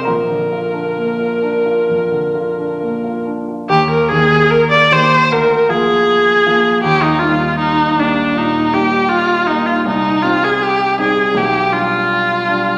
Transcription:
X:1
M:4/4
L:1/16
Q:1/4=78
K:Eb
V:1 name="Viola"
B12- B2 z2 | G B A2 B d c2 B2 A6 | G E F2 E2 D2 E2 G2 F2 E F | E2 F A G2 A2 G2 F6 |]
V:2 name="Grand piano"
[Bb]12- [Bb]2 z2 | z16 | z16 | z16 |]
V:3 name="Grand piano"
B,,, D, F D B, F D F F,, D, F D B, F D F | E,,2 [E,B,G]4 [E,B,G]2 D,,2 [F,B,F]4 [F,B,F]2 | E,,2 [G,B,E]4 [G,B,E]2 B,,2 [G,B,E]4 [G,B,E]2 | C,,2 [G,CE]4 [G,CE]2 =B,,,2 [G,D]4 [G,D]2 |]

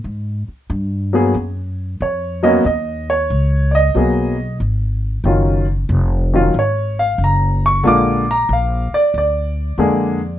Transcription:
X:1
M:4/4
L:1/8
Q:"Swing" 1/4=92
K:Abdor
V:1 name="Grand piano"
z6 d e | e d2 [=de]3 z2 | z4 d f b d' | =d' b f =d d4 |]
V:2 name="Grand piano"
z3 [G,B,CA] z3 [G,B,CD] | z4 [G,B,CA] z3 | [E,G,DF] z2 [E,G,DF] z4 | [=D,A,B,F] z4 z [D,A,B,A] z |]
V:3 name="Upright bass" clef=bass
A,, z =G,,2 _G,,2 F,,2 | E,,2 D,,2 C,,2 A,,,2 | G,,,2 F,,,2 A,,,2 G,,,2 | B,,,2 B,,, z =D,,2 F,,2 |]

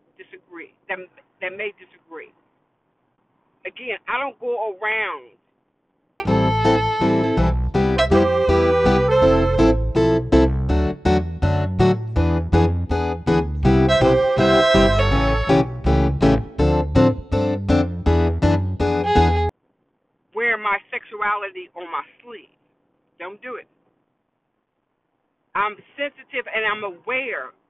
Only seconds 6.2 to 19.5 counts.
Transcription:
X:1
M:4/4
L:1/16
Q:"Swing" 1/4=163
K:Am
V:1 name="Violin"
A12 z4 | z2 e2 c4 B6 c2- | c4 z12 | z16 |
z16 | z2 e2 c4 e6 ^c2- | ^c4 z12 | z16 |
z8 z2 ^G4 z2 |]
V:2 name="Accordion"
z16 | z2 c2 G4 G6 A2- | A4 z12 | z16 |
z16 | z2 c2 G4 c6 A2- | A4 z12 | z16 |
z16 |]
V:3 name="Steel-string acoustic guitar"
[E,G,CEA]2 z2 [E,G,CEA] z3 [E,G,CEA]2 [CEA]2 [E,G,CEA] z3 | [C,G,B,EG]2 z2 [C,G,B,EG] z3 [C,G,B,EG]2 z2 [C,G,B,EG] z3 | [F,CEA]2 z2 [F,CEA] z3 [F,CEA]2 z2 [F,CEA] z3 | [D,^F,A,D^F]2 z2 [D,F,A,DF] z3 [D,F,A,DF]2 z2 [D,F,A,DF] z3 |
[E,B,D^G]2 z2 [E,B,DG] z3 [E,B,DG]2 z2 [E,B,DG] z3 | [C,G,B,EG]2 z2 [C,G,B,EG] z3 [C,G,B,EG]2 z2 [C,G,B,EG] z3 | [^C,E,A,^CG]2 z2 [C,E,A,CG] z3 [C,E,A,CG]2 z2 [C,E,A,CG] z3 | [D,F,CDA]2 z2 [D,F,CDA] z3 [D,F,CDA]2 z2 [D,F,CDA] z3 |
[E,B,D^G]2 z2 [E,B,DG] z3 [E,B,DG]2 z2 [E,B,DG] z3 |]
V:4 name="Upright bass" clef=bass
A,,,8 A,,,4 B,,,4 | C,,4 F,,4 E,,4 C,,4 | F,,,4 A,,,4 B,,,4 C,,4 | D,,2 z2 E,,4 ^F,,4 A,,4 |
E,,4 F,,4 E,,4 D,,4 | C,,4 B,,,2 z2 C,,2 z2 G,,,4 | A,,,4 B,,,4 ^C,,4 A,,,2 z2 | D,,4 A,,2 z2 G,,4 F,,4 |
E,,4 ^F,,4 =F,,4 E,,4 |]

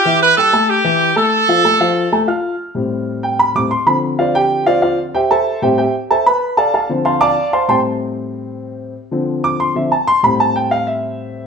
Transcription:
X:1
M:4/4
L:1/8
Q:1/4=188
K:Am
V:1 name="Grand piano"
[E,Ee]2 [G,Gg] [A,Aa]2 [E,Ee]2 [A,Aa]- | [A,Aa] [F,Ff] [A,Aa] [F,Ff]2 [A,Aa] [Fff']2 | z4 g b d' c' | b z [Fcdf] [Gg]2 [Fcdf] [Fcdf] z |
[Gceg] [Acea]2 [Gceg] [Gceg] z [Acea] [Bb]- | [Bb] [Adfa] [Adfa] z [cfac'] [dfad']2 [cfac'] | [cgac'] z6 z | z3 d' c' e a c' |
b a g f e4 |]
V:2 name="Grand piano" clef=bass
z8 | z8 | z [A,,G,C]4- [A,,G,C] [A,,G,C] z | [D,F,C]8 |
z3 [A,,G,C] z4 | z3 [D,F,C]3 z2 | [A,,G,C]8 | z [D,F,C]4 [D,F,C] z2 |
[A,,G,C]8 |]
V:3 name="Horn section"
G B A2 G3 A- | A6 z2 | z8 | z8 |
z8 | z8 | z8 | z8 |
z8 |]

